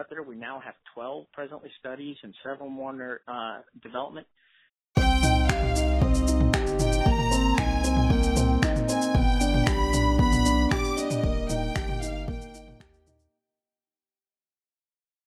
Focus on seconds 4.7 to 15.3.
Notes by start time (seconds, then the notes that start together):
4.97 C2 C4 G5, kick
5.23 D#4, mid tom, shaker
5.48 G4 F5, finger snap, kick, shaker
5.62 mid tom
5.76 D#4, shaker
6.00 C4 D#5, kick, mid tom
6.15 shaker
6.28 D#4, shaker
6.40 mid tom
6.54 G4, finger snap, kick, shaker
6.67 G1, shaker
6.79 D#4 G5, mid tom, shaker
6.92 shaker
7.05 G#1 A#3 A#5, kick
7.19 mid tom
7.31 C4, shaker
7.58 C2 D#4 G#5, finger snap, kick, mid tom, shaker
7.84 C4, shaker
7.97 mid tom
8.10 A#3 G5, kick
8.23 shaker
8.36 C4, mid tom, shaker
8.62 D#4, finger snap, kick, shaker
8.76 mid tom, shaker
8.89 C4 G#5, shaker
9.02 shaker
9.14 G1 B3 G5, kick, mid tom
9.41 D4, shaker
9.54 mid tom
9.67 B1 G4 B5, finger snap, kick, shaker
9.94 D4, mid tom, shaker
10.19 B3 B5, kick
10.32 mid tom, shaker
10.45 D4, shaker
10.71 G4 D6, finger snap, kick, mid tom, shaker
10.84 shaker
10.97 D4 D#5, shaker
11.11 mid tom, shaker
11.24 D#1 A#3, kick
11.50 D#4 G5, mid tom, shaker
11.76 G1 G4, finger snap, kick, shaker
11.89 mid tom
12.02 D#4 F5, shaker
12.28 A#3 G5, kick, mid tom
12.42 shaker
12.54 D#4, shaker
12.68 mid tom
12.80 D#2 G4, finger snap, kick, shaker
12.94 shaker
13.07 D#4, mid tom, shaker
13.20 shaker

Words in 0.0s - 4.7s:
up there. We now have 12 presently studies and several more under uh, development.